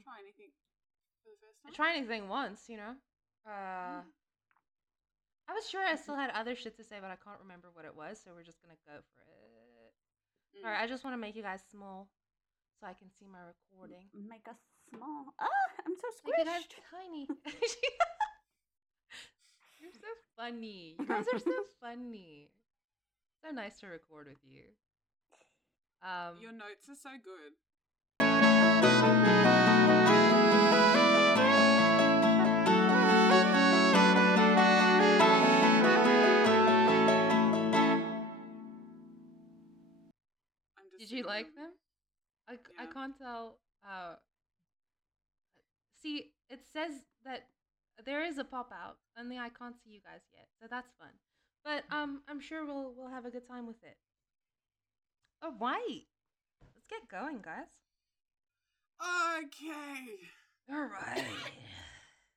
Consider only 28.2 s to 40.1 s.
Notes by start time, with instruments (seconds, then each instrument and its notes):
Already playing: harp A2 E3 A3, trumpet C#4
28.20 harp C#4, cavaquinho E4 A4 C#5 E5, trumpet C#5
28.41 harp A3, cavaquinho E4 A4 C#5 E5, trumpet C#5
28.62 harp E4, trumpet E4, cavaquinho A4 C#5 E5
28.82 harp B2, trumpet D#4 B4, cavaquinho F#4 A4 B4 D#5
29.02 harp A3, trumpet A4, cavaquinho B4 D#5
29.07 cavaquinho A4
29.23 harp F#3, cavaquinho F#4 A4 B4, trumpet G#4
29.27 cavaquinho D#5
29.44 harp B3, trumpet F#4, cavaquinho F#4 A4 B4 D#5
29.66 harp A3, cavaquinho F#4 A4 B4 D#5
29.86 harp D#4, trumpet F#4, cavaquinho A4 B4 D#5
30.02 trumpet D#4
30.06 harp E3, cavaquinho E4 G#4 B4 E5, trumpet E4 G#4
30.29 harp B3, cavaquinho G#4 B4 E5, trumpet G#4
30.50 harp G#3, cavaquinho E4 G#4 B4 E5
30.70 harp E4, cavaquinho E4 G#4 B4 E5, trumpet B4
30.93 harp B3, cavaquinho E4 G#4 B4 E5, trumpet D5
31.13 cavaquinho G#4 B4 E5, harp E5
31.34 harp A2, trumpet C#4 C#5, cavaquinho E4 A4 C#5 E5
31.57 harp A3, cavaquinho A4 C#5 E5
31.78 harp E3, cavaquinho E4 A4 C#5 E5, trumpet E4
31.99 harp C#4, cavaquinho E4 A4 C#5 E5
32.22 harp A3, cavaquinho E4 A4 C#5 E5
32.39 trumpet F#4
32.44 harp E4, trumpet E4, cavaquinho A4 C#5 E5
32.66 harp F#3, cavaquinho F#4 A4 C#5 F#5, trumpet F#4 A4
32.89 harp C#4, trumpet A4, cavaquinho A4 C#5 F#5
32.95 trumpet B4
33.04 trumpet A4
33.08 harp A3, cavaquinho F#4 A4 C#5 F#5
33.31 harp F#4, cavaquinho F#4 A4 C#5 F#5, trumpet C#5
33.45 trumpet D5
33.52 harp C#4, cavaquinho F#4 A4 C#5 F#5, trumpet C#5
33.72 trumpet E4, cavaquinho A4 C#5 F#5, harp F#5
33.93 harp F#3, trumpet D4 B4, cavaquinho D4 A4 D5 F#5
34.14 harp D4, cavaquinho A4 D5 F#5, trumpet B4
34.35 harp A3, cavaquinho D4 A4 D5 F#5, trumpet A4
34.56 cavaquinho D4 A4 D5 F#5, harp F#4, trumpet F#4
34.78 harp D4, cavaquinho D4 A4 D5 F#5
34.99 trumpet G#4, cavaquinho A4 D5 F#5, harp F#5
35.18 harp E3, trumpet C#4 A4, cavaquinho E4 A4 B4 E5
35.41 harp B3, trumpet A4, cavaquinho A4 B4 E5
35.61 harp A3, cavaquinho E4 A4 B4 E5
35.82 trumpet B3 F#4, harp E4, cavaquinho F#4 G#4 B4 E5
35.96 trumpet A4
36.04 harp B3, cavaquinho F#4 G#4 B4 E5, trumpet G#4
36.23 harp F#4, cavaquinho G#4 B4 E5
36.44 harp A2, trumpet A3 A4, cavaquinho E4 A4 C#5 E5
36.67 harp A3, cavaquinho A4 C#5 E5
36.88 harp E3, trumpet C#4, cavaquinho E4 A4 C#5 E5
37.08 cavaquinho E4 A4 C#5 E5
37.30 harp A3, cavaquinho E4 A4 C#5 E5
37.53 harp E4, cavaquinho A4 C#5 E5
37.72 harp E3 A3 C#4, trumpet C#4 A4, cavaquinho E4 A4 C#5
37.76 harp E4, cavaquinho E5